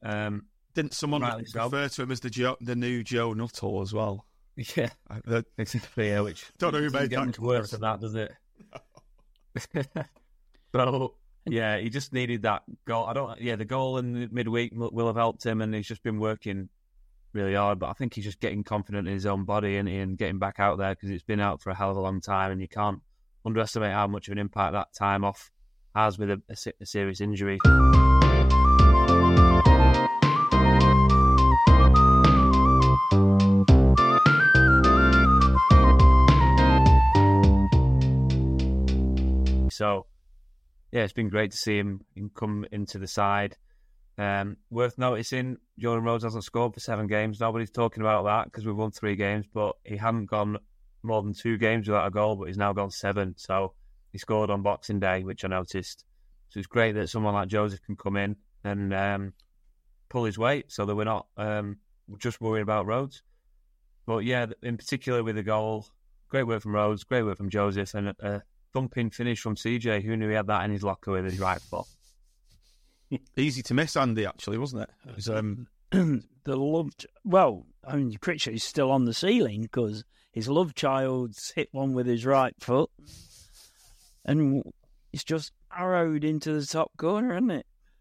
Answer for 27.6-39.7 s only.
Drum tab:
HH |xxxxxxx|xxxxxxx|xxxxxxx|xxxxxxx|
SD |-oo----|--o----|--o----|--o----|
BD |oo--o-o|o------|o------|o------|

HH |xxxxxxx|xxxxxxx|
SD |--oo-o-|-------|
BD |oo--o-o|o------|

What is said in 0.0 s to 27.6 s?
Um, Didn't someone Rightly so. refer to him as the Joe, the new Joe Nuttall as well? Yeah, I- the- it's clear. Which Don't know who made that much worse than that, does it? so yeah, he just needed that goal. I don't. Yeah, the goal in the midweek will, will have helped him, and he's just been working really hard. But I think he's just getting confident in his own body and, and getting back out there because it's been out for a hell of a long time, and you can't underestimate how much of an impact that time off has with a, a a serious injury.